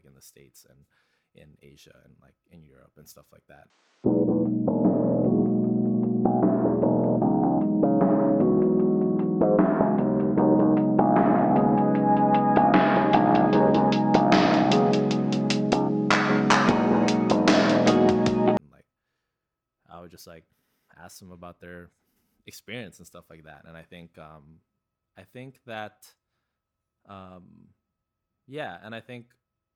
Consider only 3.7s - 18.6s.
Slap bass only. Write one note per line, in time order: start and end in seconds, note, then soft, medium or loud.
4.06 4.23 E2 medium
4.28 4.42 E2 medium
4.67 5.26 E1 medium
5.24 5.42 E2 medium
6.25 6.39 B1 medium
6.64 6.79 E2 medium
6.82 7.15 E1 medium
7.21 7.39 C#2 medium
7.43 7.57 C#2 medium
7.82 8.41 C#3 medium
8.40 8.57 C#2 medium
9.41 9.55 G#2 medium
9.80 9.94 C#2 medium
9.98 10.31 D#2 medium
10.37 10.55 D#2 loud
10.59 10.73 D#2 medium
10.98 11.55 A#1 loud
11.55 11.73 D#2 medium
12.56 12.71 A#1 medium
12.96 13.10 D#2 medium
13.13 13.46 A#1 medium
13.53 13.71 D#2 medium
13.75 13.89 D#2 medium
14.14 14.71 A#1 medium
14.71 14.89 D#2 medium
15.72 15.87 C#2 loud
16.68 16.86 E2 loud
16.90 17.05 E2 medium
17.30 17.89 E1 loud
17.87 18.05 E2 medium